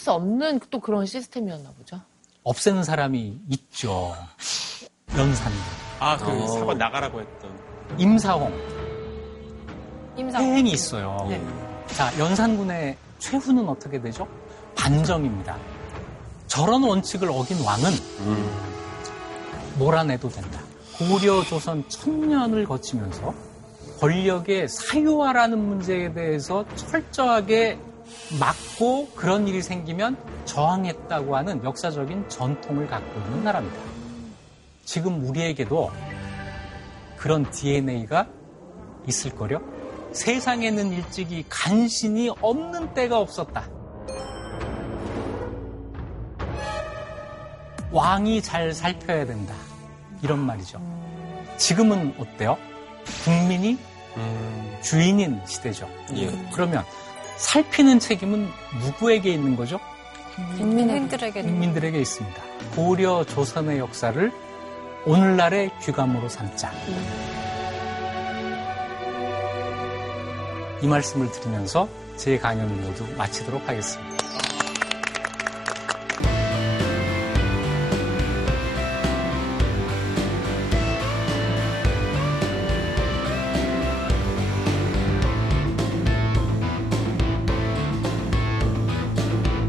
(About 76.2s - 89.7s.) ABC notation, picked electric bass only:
X:1
M:4/4
L:1/16
Q:1/4=107
K:Am
V:1 name="Picked electric bass" clef=bass
A,,,2 A,,,2 ^F,,,4 G,,,2 D,,2 G,,,2 B,,,2 | C,,2 C,,2 C,,2 C,,2 G,,,2 G,,,2 G,,,2 G,,,2 | A,,,2 A,,,2 A,,,4 G,,,2 D,,2 G,,,2 E,,2 | C,,2 C,,2 C,,2 C,,2 G,,,2 G,,,2 G,,,2 G,,,2 |
A,,,2 D,, A,,, A,,, A,,, A,,2 A,,, A,,, E,, A,,,2 A,,, A,,, A,,, | A,,,2 D,, A,,, A,,, A,,, A,,2 A,,, A,,, E,, A,,,2 A,,, A,,, A,,, |]